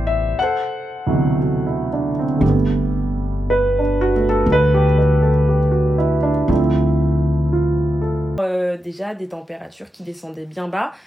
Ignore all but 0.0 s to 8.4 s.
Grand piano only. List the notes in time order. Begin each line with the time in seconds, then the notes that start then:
Already playing: B2 C3 E3 G3 E4 G4 C5 D5
0.07 E5
0.39 A4 F#5
0.43 C5
1.06 D2 B2 C3 E3 F#3
1.41 F#4
1.66 E4
1.93 D4
2.19 C4
2.37 D3 G3
2.45 A3
2.49 B3
3.50 B4
3.79 D4
4.01 F#4
4.16 A3
4.29 A4
4.52 B4
4.74 G4
4.99 B4
5.22 A4
5.48 G4
5.71 F#4
5.98 E4
6.23 D4
6.48 F3 A3 C4 E4
7.53 F4
8.01 A4